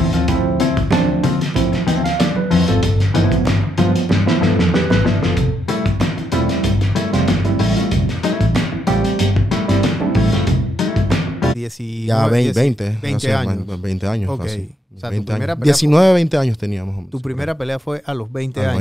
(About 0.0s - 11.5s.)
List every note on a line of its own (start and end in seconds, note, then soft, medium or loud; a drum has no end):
0.00 0.11 F3 medium
0.00 0.11 C4 medium
0.00 0.11 E4 medium
0.13 0.29 D#2 medium
0.13 0.26 F3 medium
0.13 0.26 C4 medium
0.13 0.26 F4 medium
0.13 closed hi-hat soft
0.28 0.53 D2 loud
0.28 0.60 F3 loud
0.28 0.60 A3 medium
0.28 0.60 C4 loud
0.28 0.60 E4 loud
0.28 kick loud
0.28 closed hi-hat medium
0.28 muted conga medium
0.60 0.74 D2 medium
0.60 0.78 F3 medium
0.60 0.78 C4 loud
0.60 0.78 E4 loud
0.60 closed hi-hat medium
0.60 muted conga soft
0.77 kick medium
0.77 closed hi-hat soft
0.91 1.05 D2 loud
0.91 1.23 F3 medium
0.91 1.23 A3 medium
0.91 1.23 C4 medium
0.91 1.23 D4 loud
0.91 muted clean electric guitar stroke soft
0.91 snare loud
0.91 closed hi-hat medium
0.91 high conga medium
1.08 muted clean electric guitar stroke soft
1.23 1.37 D3 loud
1.23 1.41 F3 medium
1.23 1.41 C4 medium
1.23 1.41 F4 medium
1.23 closed hi-hat medium
1.23 muted conga medium
1.23 low conga medium
1.41 muted clean electric guitar stroke soft
1.41 snare soft
1.41 closed hi-hat soft
1.54 1.79 F3 medium
1.54 1.79 A3 medium
1.54 1.79 C4 medium
1.54 1.79 E4 medium
1.54 muted clean electric guitar stroke soft
1.54 kick loud
1.54 closed hi-hat loud
1.54 muted conga medium
1.72 muted clean electric guitar stroke medium
1.72 muted fingered electric bass stroke soft
1.72 snare soft
1.72 closed hi-hat soft
1.87 2.01 D2 medium
1.87 2.08 F3 medium
1.87 2.04 C4 medium
1.87 2.03 E4 loud
1.87 2.04 G5 medium
1.87 closed hi-hat medium
2.04 2.19 F5 medium
2.04 muted clean electric guitar stroke soft
2.04 snare soft
2.04 closed hi-hat medium
2.19 2.35 D5 medium
2.19 muted clean electric guitar stroke soft
2.19 snare loud
2.19 closed hi-hat medium
2.19 high conga medium
2.36 2.66 B4 medium
2.36 muted clean electric guitar stroke soft
2.36 high conga medium
2.51 2.65 F2 loud
2.51 2.64 F3 medium
2.51 2.65 C4 medium
2.51 2.65 E4 medium
2.51 open hi-hat medium
2.68 2.80 G#1 medium
2.68 2.81 F3 medium
2.68 2.80 C4 medium
2.68 2.80 F4 medium
2.68 2.98 A4 medium
2.68 closed hi-hat soft
2.83 3.08 G1 loud
2.83 kick loud
2.83 closed hi-hat medium
2.83 muted conga medium
3.00 snare soft
3.00 closed hi-hat soft
3.14 3.28 G1 medium
3.14 3.35 F3 medium
3.14 3.46 F3 medium
3.14 3.46 A3 medium
3.14 3.46 B3 medium
3.14 3.36 B3 medium
3.14 3.46 E4 medium
3.14 3.36 E4 medium
3.14 closed hi-hat medium
3.14 muted conga soft
3.32 kick loud
3.32 closed hi-hat soft
3.45 3.60 G1 medium
3.45 muted clean electric guitar stroke soft
3.45 snare loud
3.45 closed hi-hat medium
3.45 high conga medium
3.63 muted clean electric guitar stroke soft
3.78 3.92 G2 loud
3.78 3.95 F3 medium
3.78 4.02 F3 medium
3.78 4.02 A3 medium
3.78 4.02 B3 medium
3.78 3.94 B3 medium
3.78 4.02 F4 medium
3.78 3.94 F4 medium
3.78 closed hi-hat medium
3.78 muted conga medium
3.95 muted clean electric guitar stroke soft
3.95 closed hi-hat soft
4.09 4.24 G2 medium
4.09 muted clean electric guitar stroke soft
4.09 snare medium
4.09 muted conga medium
4.26 4.58 F3 medium
4.26 4.58 A3 medium
4.26 4.58 B3 medium
4.26 4.58 E4 medium
4.26 muted clean electric guitar stroke soft
4.26 snare medium
4.41 4.55 G2 medium
4.41 4.59 F3 medium
4.41 4.58 B3 medium
4.41 4.57 E4 medium
4.41 4.72 A4 medium
4.41 snare medium
4.59 4.70 F2 medium
4.59 muted clean electric guitar stroke soft
4.59 snare medium
4.73 4.90 G4 medium
4.73 4.89 B4 medium
4.73 muted clean electric guitar stroke soft
4.73 snare loud
4.73 high conga medium
4.90 5.02 G#1 loud
4.90 5.05 B4 medium
4.90 muted clean electric guitar stroke soft
4.90 snare medium
4.90 high conga medium
5.05 5.19 G1 loud
5.05 5.19 F3 medium
5.05 5.19 B3 medium
5.05 5.19 E4 medium
5.05 5.21 D5 medium
5.05 snare loud
5.22 5.34 F#1 medium
5.22 5.35 F3 medium
5.22 5.35 B3 medium
5.22 5.34 F4 medium
5.22 5.53 A4 medium
5.22 snare medium
5.37 5.50 F1 loud
5.37 kick loud
5.37 closed hi-hat medium
5.37 muted conga medium
5.68 5.86 G3 medium
5.68 5.86 A3 medium
5.68 5.87 E4 medium
5.68 closed hi-hat medium
5.68 muted conga soft
5.86 5.97 G1 medium
5.86 kick medium
5.86 closed hi-hat soft
6.00 muted clean electric guitar stroke soft
6.00 snare loud
6.00 closed hi-hat medium
6.00 high conga medium
6.17 6.25 C4 medium
6.17 6.25 E4 medium
6.17 muted clean electric guitar stroke soft
6.17 muted fingered electric bass stroke medium
6.17 closed hi-hat soft
6.32 6.46 E1 medium
6.32 6.50 G3 medium
6.32 6.72 G3 medium
6.32 6.72 A3 medium
6.32 6.49 A3 medium
6.32 6.72 C4 medium
6.32 6.72 E4 loud
6.32 6.49 F4 medium
6.32 closed hi-hat medium
6.32 muted conga medium
6.49 muted clean electric guitar stroke soft
6.49 snare soft
6.49 closed hi-hat soft
6.63 6.89 G1 loud
6.63 muted clean electric guitar stroke soft
6.63 kick medium
6.63 closed hi-hat medium
6.63 muted conga medium
6.81 muted clean electric guitar stroke soft
6.81 snare soft
6.81 closed hi-hat soft
6.95 7.13 G3 medium
6.95 7.13 A3 medium
6.95 7.12 E4 medium
6.95 closed hi-hat medium
7.13 7.28 F1 medium
7.13 7.28 G3 medium
7.13 7.28 A3 medium
7.13 7.28 C4 medium
7.13 7.28 F4 loud
7.13 muted clean electric guitar stroke soft
7.13 snare soft
7.13 closed hi-hat soft
7.27 7.53 G1 loud
7.27 muted clean electric guitar stroke soft
7.27 snare loud
7.27 closed hi-hat medium
7.27 high conga medium
7.45 8.07 G3 medium
7.45 8.07 A3 medium
7.45 8.07 C4 medium
7.45 8.07 E4 medium
7.45 muted clean electric guitar stroke soft
7.45 closed hi-hat soft
7.45 high conga medium
7.59 7.73 A1 medium
7.59 7.74 G3 medium
7.59 7.74 A3 medium
7.59 7.74 E4 medium
7.59 open hi-hat medium
7.76 7.89 G3 medium
7.76 7.89 A3 medium
7.76 7.89 F4 medium
7.76 closed hi-hat soft
7.91 8.05 F1 loud
7.91 kick loud
7.91 closed hi-hat medium
7.91 muted conga medium
8.09 snare soft
8.09 closed hi-hat soft
8.23 8.45 G3 medium
8.23 8.45 A3 medium
8.23 8.45 E4 medium
8.23 closed hi-hat medium
8.23 muted conga soft
8.41 8.52 A1 medium
8.41 kick medium
8.41 closed hi-hat soft
8.55 muted clean electric guitar stroke soft
8.55 snare loud
8.55 closed hi-hat medium
8.55 high conga medium
8.72 8.80 C4 medium
8.72 8.80 E4 medium
8.72 muted clean electric guitar stroke soft
8.72 muted fingered electric bass stroke soft
8.87 9.01 A1 loud
8.87 9.05 G3 medium
8.87 9.27 G3 medium
8.87 9.04 A3 medium
8.87 9.27 A3 medium
8.87 9.27 C4 medium
8.87 9.04 F4 medium
8.87 9.27 G4 loud
8.87 closed hi-hat medium
8.87 muted conga medium
8.87 low conga medium
9.04 muted clean electric guitar stroke soft
9.04 closed hi-hat soft
9.19 9.44 G1 loud
9.19 muted clean electric guitar stroke soft
9.19 closed hi-hat medium
9.19 muted conga medium
9.36 muted clean electric guitar stroke medium
9.36 kick loud
9.51 9.69 G3 medium
9.51 9.68 A3 medium
9.51 9.67 E4 medium
9.51 snare soft
9.51 closed hi-hat medium
9.68 9.80 G1 medium
9.68 9.83 G3 loud
9.68 9.83 A3 medium
9.68 9.83 C4 medium
9.68 9.83 E4 loud
9.68 muted clean electric guitar stroke soft
9.68 snare soft
9.68 closed hi-hat medium
9.83 muted clean electric guitar stroke soft
9.83 snare loud
9.83 closed hi-hat medium
9.83 high conga medium
10.00 10.62 G3 medium
10.00 10.62 A3 medium
10.00 10.62 C4 medium
10.00 10.07 D4 medium
10.00 muted clean electric guitar stroke soft
10.00 high conga medium
10.07 10.65 E4 medium
10.15 10.28 A1 medium
10.15 10.29 G3 medium
10.15 10.30 A3 medium
10.15 10.30 E4 medium
10.15 kick medium
10.15 open hi-hat medium
10.32 10.45 G3 medium
10.32 10.45 A3 medium
10.32 10.45 F4 medium
10.32 snare soft
10.32 closed hi-hat soft
10.47 10.61 F1 loud
10.47 kick loud
10.47 closed hi-hat medium
10.47 muted conga medium
10.79 11.00 G3 medium
10.79 11.00 A3 medium
10.79 11.00 E4 loud
10.79 closed hi-hat medium
10.79 muted conga soft
10.96 11.08 G1 medium
10.96 kick loud
10.96 closed hi-hat soft
11.10 muted clean electric guitar stroke soft
11.10 snare loud
11.10 closed hi-hat loud
11.10 high conga medium
11.27 11.35 C4 medium
11.27 11.35 F4 medium
11.27 muted clean electric guitar stroke soft
11.27 muted fingered electric bass stroke medium
11.42 11.54 E1 medium
11.42 11.54 G3 medium
11.42 11.54 A3 medium
11.42 11.54 C4 medium
11.42 11.54 E4 medium
11.42 11.54 F4 medium
11.42 open hi-hat medium
11.42 muted conga medium